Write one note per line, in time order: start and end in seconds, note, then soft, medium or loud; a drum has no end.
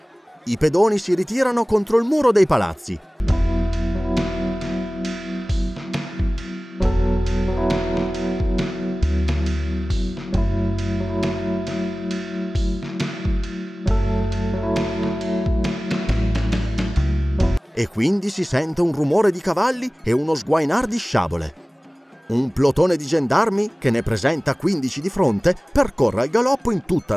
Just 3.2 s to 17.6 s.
3.27 6.59 E1 medium
3.27 3.92 F#3 medium
3.27 3.93 B3 medium
3.27 kick loud
3.27 ride medium
3.32 3.95 E4 medium
3.73 ride medium
3.95 6.76 F#3 medium
4.00 6.78 B3 medium
4.04 6.80 E4 medium
4.17 snare loud
4.17 ride medium
4.61 snare soft
4.61 ride medium
5.05 ride medium
5.49 kick loud
5.49 open hi-hat medium
5.76 snare soft
5.94 snare loud
5.94 ride medium
6.19 kick medium
6.38 ride medium
6.80 8.99 E1 medium
6.80 7.45 F#3 medium
6.80 7.46 B3 medium
6.80 kick loud
6.80 ride medium
6.85 7.47 A4 medium
7.26 ride medium
7.48 10.29 F#3 medium
7.52 10.31 B3 medium
7.57 10.33 E4 loud
7.70 snare loud
7.70 ride medium
7.97 snare medium
8.15 ride medium
8.40 kick medium
8.58 snare loud
8.58 ride medium
9.02 9.90 D2 medium
9.02 ride medium
9.28 snare loud
9.28 ride medium
9.46 ride medium
9.90 10.30 E1 loud
9.90 kick medium
9.90 open hi-hat medium
10.17 snare soft
10.33 13.64 F#1 loud
10.33 10.98 F#3 medium
10.33 10.99 A3 medium
10.33 kick loud
10.33 ride medium
10.38 11.00 E4 medium
10.79 ride medium
11.00 13.81 F#3 medium
11.05 13.84 A3 medium
11.10 13.86 E4 medium
11.23 snare loud
11.23 ride medium
11.67 snare soft
11.67 ride medium
12.11 ride medium
12.55 kick loud
12.55 open hi-hat medium
12.83 snare soft
13.00 snare loud
13.00 ride medium
13.25 kick medium
13.43 ride medium
13.86 16.05 F#1 loud
13.86 14.51 F#3 medium
13.86 14.52 A3 medium
13.86 kick loud
13.86 ride medium
13.91 14.53 A4 loud
14.32 ride medium
14.54 17.34 F#3 medium
14.58 17.36 A3 medium
14.63 17.39 E4 loud
14.76 snare loud
14.76 ride medium
15.03 snare medium
15.21 ride medium
15.46 kick loud
15.64 snare loud
15.64 ride medium
15.91 snare loud
15.91 ride medium
16.09 16.93 A1 medium
16.09 snare loud
16.09 ride medium
16.35 snare loud
16.35 ride medium
16.52 snare loud
16.52 ride medium
16.78 snare loud
16.78 ride medium
16.96 17.37 C#2 medium
16.96 ride medium
17.39 17.57 E1 loud
17.39 17.57 F#3 medium
17.39 17.57 B3 medium
17.39 kick loud
17.39 ride medium
17.43 17.57 E4 medium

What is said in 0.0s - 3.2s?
I pedoni si ritirano contro il muro dei palazzi